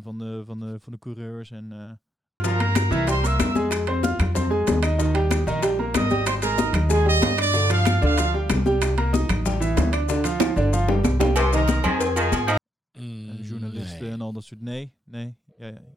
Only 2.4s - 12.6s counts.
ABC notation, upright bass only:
X:1
M:4/4
L:1/8
Q:1/4=188
K:Cm
V:1 name="Upright bass" clef=bass
G,,3 C,,3 F,,2- | F,,3 F,,3 E,,2- | E,,3 B,,,3 A,,,2- | A,,,3 E,,3 G,,2- |
G,,3 D,,3 C,,2- | C,,3 =A,,,3 D,,2- | D,,3 G,,,3 C,,2- | C,,3 F,,3 A,,2 |]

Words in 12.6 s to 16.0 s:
Mm, en journalisten nee. en al dat soort. Nee, nee. Ja,